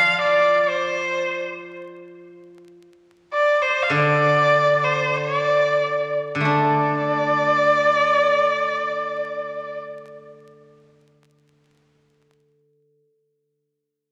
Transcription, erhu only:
Already playing: F5
0.21 D5
0.70 C5
3.33 D5
3.62 C5
3.83 F5
3.91 D5
4.84 C5
5.17 C#5
5.38 D5
6.47 D5

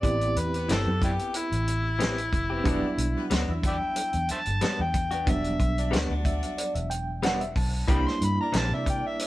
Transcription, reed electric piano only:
0.03 B3 C4 E4 G4
2.64 F#3 G3 B3 D4
5.26 F#3 G3 B3 D4
6.25 E5
6.58 D5
6.75 E5
6.90 G5
7.24 F#5
7.41 E5
7.57 A5
7.88 G3 A#3 D4 E4

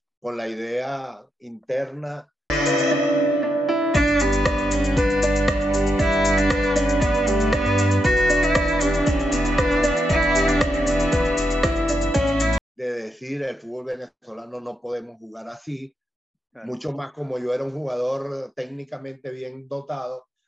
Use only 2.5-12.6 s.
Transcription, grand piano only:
Already playing: D4 E4 B4 D5
2.66 B4
2.91 D4
3.43 D4
3.69 E4
3.95 D4
4.21 G4
4.46 D4
4.97 B4
5.23 D4
5.48 D4
5.73 G4
5.99 D4
6.51 B4
6.76 D4
7.01 D4
7.27 G4
7.53 D4
8.04 B4
8.30 D4
8.56 D4
8.81 G4
9.06 D4
9.58 B4
9.83 D4
10.09 D4
10.35 G4
10.61 D4
11.12 B4
11.64 E4
11.89 D4
12.14 C#4

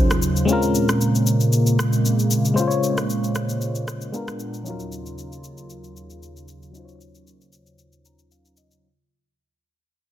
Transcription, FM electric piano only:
Already playing: F#3 C#4 D#4 F4 G#4 C5
0.45 G#3 C4 C#4
0.51 F4 A#4
2.54 G#3 C#4 C5
2.59 F4 C5
2.67 C#5
4.12 G#3 B3 D4 F4 A#4
4.63 F3 C#4 D#4
4.68 F#3 F4 A#4
6.71 F#3 C#4 D#4
6.77 F4 C5
6.85 C#5
8.05 A#5
8.31 F5
8.58 D#5

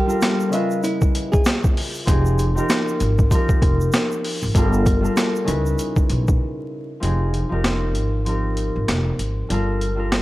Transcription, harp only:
Already playing: C4
0.06 G3 D4 F4 A4
0.10 A#4
0.49 C#3 C#4 D#5 E5
0.53 B4
2.05 F3 C4 D#4 G4
2.09 G#4
2.54 F3 C4 D#4 G4
2.59 A#4
3.30 F3 C4 D#4 G4
3.34 A#4
4.54 G3 D4 F4 A4
4.58 A#4
5.00 G3 D4 F4 A4
5.04 A#4
5.44 C#3 C#4 D#4 E4
5.48 B4
7.00 F3 C4 D#4 G4
7.04 G#4
7.49 F3 C4 D#4 G4
7.53 A#4
8.25 F3 C4 D#4 G4
8.29 A#4
9.49 G3 D4 F4 A4
9.53 A#4
9.95 G3 D4 F4 A4
9.99 A#4

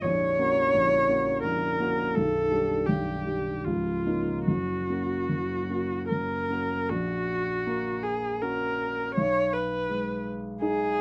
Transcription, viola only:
0.02 C#5
1.43 A#4
2.15 A4
2.86 G4
3.64 F4
4.47 F#4
6.09 A#4
6.89 F#4
8.03 G#4
8.41 A#4
9.15 C#5
9.53 B4
10.62 G#4

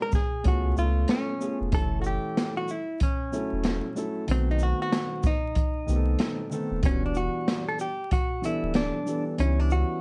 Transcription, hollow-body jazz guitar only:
0.02 A#4
0.15 G#4
0.48 F#4
0.79 F4
1.10 C#4
1.75 A4
2.02 F#4
2.07 G4
2.57 F#4
2.71 E4
3.03 C#4
4.31 C4
4.51 D#4
4.63 F#4
4.82 F#4
5.27 D#4
6.86 C#4
7.06 D4
7.17 F#4
7.68 A4
7.81 G4
8.13 F#4
8.45 E4
8.76 D4
9.40 C#4
9.60 D4
9.72 F#4

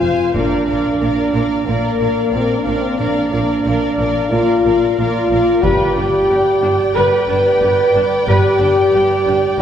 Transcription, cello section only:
0.02 F2
0.35 A#2
0.68 A#2
1.01 A#2
1.34 A#2
1.67 A#2
2.00 A#2
2.33 A#2
2.66 A#2
2.99 A#2
3.32 A#2
3.65 A#2
3.99 A#2
4.31 A#2
4.65 A#2
4.98 A#2
5.31 A#2
5.64 G2
5.97 G2
6.30 G2
6.63 G2
6.96 G2
7.29 G2
7.62 G2
7.95 G2
8.28 G2
8.60 G2
8.94 G2
9.26 G2

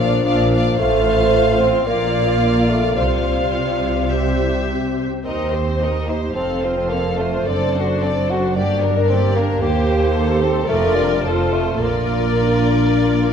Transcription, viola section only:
0.00 D4
0.26 D4
0.52 D4
0.79 F4
1.87 F4
2.96 F4
4.12 G4
5.25 D#4
5.52 G4
5.81 D#4
6.09 G4
6.36 C4
6.62 F4
6.90 C4
7.19 F4
7.48 C4
7.75 D4
8.03 C4
8.29 D4
8.55 A#3
8.83 D4
9.10 A#3
9.36 D4
9.62 G4
10.69 F4
11.25 F4
11.83 F4

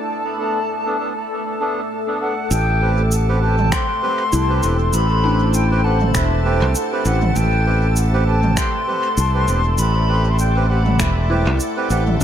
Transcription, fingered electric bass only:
2.51 A1
4.33 C2
4.63 E1
4.93 A1
6.15 E1
6.62 C2
7.05 A1
7.36 A1
9.17 C2
9.48 E1
9.78 A1
11.00 E1
11.47 C2
11.90 A1

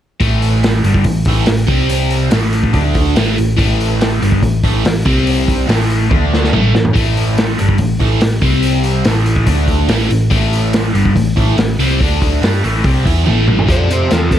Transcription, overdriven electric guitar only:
0.20 A2 E3 A3
0.85 G2 D3 G3
1.05 A2 E3
1.27 A2 E3 A3
1.47 A2 E3
1.67 C3 G3 C4
2.31 A2 E3 A3
2.73 D3 A3 D4
3.16 A2 E3 A3
3.37 A2 E3
3.56 A2 E3 A3
4.21 G2 D3 G3
4.42 A2 E3
4.63 A2 E3 A3
4.84 A2 E3
5.05 C3 G3 C4
5.67 A2 E3 A3
6.10 D3 A3 D4
6.52 A2 E3 A3
6.74 A2 E3
6.93 A2 E3 A3
7.58 G2 D3 G3
7.79 A2 E3
8.00 A2 E3 A3
8.21 A2 E3
8.42 C3 G3 C4
9.06 A2 E3 A3
9.47 D3 A3 D4
9.88 A2 E3 A3
10.09 A2 E3
10.30 A2 E3 A3
10.94 G2 D3 G3
11.15 A2 E3
11.36 A2 E3 A3
11.57 A2 E3
11.80 C3 G3 C4
12.01 D3 A3 D4
12.42 G3 D4 G4
12.63 A2 E3 A3
12.85 C3 G3 C4
13.05 E3 B3 E4
13.25 A2 E3 A3
13.66 F2 C3 F3
13.88 F2 C3 F3
14.09 F2 C3 F3
14.30 F2 C3 F3

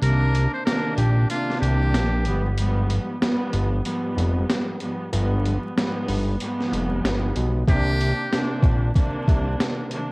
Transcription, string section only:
0.01 C3 D#3 A#3 D4
0.65 C3 D#3 A#3 D4
1.29 C3 D#3 A#3 D4
2.24 G#2 F3 G3 B3
2.57 G#2 F3 G3 B3
3.20 G#2 F3 G3 B3
3.83 G#2 F3 G3 B3
4.80 G#2 F3 G3 B3
5.11 G#2 F3 G3 B3
5.75 G#2 F3 G3 B3
6.39 G#2 F3 G3 B3
7.66 C3 D#3 A#3 D4
8.31 C3 D#3 A#3 D4
8.94 C3 D#3 A#3 D4
9.90 C3 D#3 A#3 D4

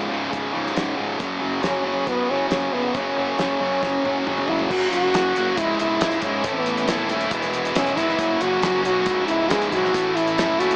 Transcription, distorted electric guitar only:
Already playing: C#3
0.10 C#2 G#2 C#3
0.31 C#2 G#2 C#3
0.53 C#2 G#2 C#3
0.75 C#2 G#2 C#3
0.96 C#2 G#2 C#3
1.19 F#2 C#3 F#3
1.40 F#2 C#3 F#3
1.62 F#2 C#3 F#3
1.84 F#2 C#3 F#3
2.07 F#2 C#3 F#3
2.29 F#2 C#3 F#3
2.51 F#2 C#3 F#3
2.74 F#2 C#3 F#3
2.96 F#2 C#3 F#3
3.17 F#2 C#3 F#3
3.39 F#2 C#3 F#3
3.60 F#2 C#3 F#3
3.82 F#2 C#3 F#3
4.05 F#2 C#3 F#3
4.27 F#2 C#3 F#3
4.50 F#2 C#3 F#3
4.70 F#2 C#3 F#3 A#3 C#4 F#4
5.15 F#3 A#3 C#4 F#4
5.38 F#3 A#3 C#4 F#4
5.59 C#2 G#2 C#3 G#3 E4
6.02 G#2 C#3 G#3 E4
6.25 C#3 G#3 E4
6.45 A2 E3 A3 C#4 E4 A4
6.88 A3 C#4 E4 A4
7.10 A3 C#4 E4 A4
7.32 E2 B2 E3 G#3 B3 E4
7.75 E3 G#3 B3 E4
7.98 E3 G#3 B3 E4
8.19 F#2 C#3 F#3 A#3 C#4 F#4
8.64 F#3 A#3 C#4 F#4
8.85 F#3 A#3 C#4 F#4
9.06 C#2 G#2 C#3 G#3 E4
9.49 G#2 C#3 G#3 E4
9.71 C#3 G#3 E4
9.94 A2 E3 A3 C#4 E4 A4
10.37 A3 C#4 E4 A4
10.59 A3 C#4 E4 A4

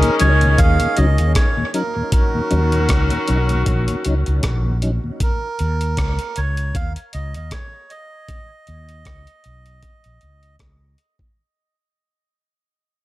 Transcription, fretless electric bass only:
0.21 C#2
0.59 D#2
0.98 C#2
1.20 D#2
2.52 D#2
2.90 C#2
3.30 B1
3.67 A#1
4.06 C#2
4.28 C#2
4.44 A#1
5.60 D#2
5.98 C#2
6.38 C#2
7.15 C#2
8.69 D#2
9.07 C#2
9.46 B1
10.06 A#1
10.23 C#2
10.61 C#2

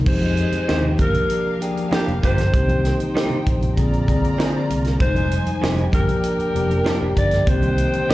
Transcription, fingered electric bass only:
0.07 F2
0.54 muted fingered electric bass stroke
0.69 D#2
1.00 G1
2.08 F1
2.24 G1
2.54 C2
3.01 muted fingered electric bass stroke
3.47 A#1
3.78 A#1
4.09 C2
4.70 C2
5.01 F1
5.48 muted fingered electric bass stroke
5.63 F1
5.94 G1
6.39 muted fingered electric bass stroke
6.55 F1
7.01 F1
7.17 G1
7.47 C2
7.95 muted fingered electric bass stroke
8.09 C2

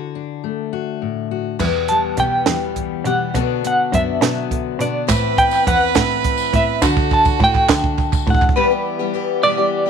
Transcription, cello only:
1.60 E2
2.18 B2
2.47 E2
3.05 B2
3.35 B2
3.93 F#2
4.22 B2
4.79 B2
5.09 A2
5.67 E2
5.96 A2
6.53 A2
6.82 D3
7.40 A2
7.69 D3
8.27 A2

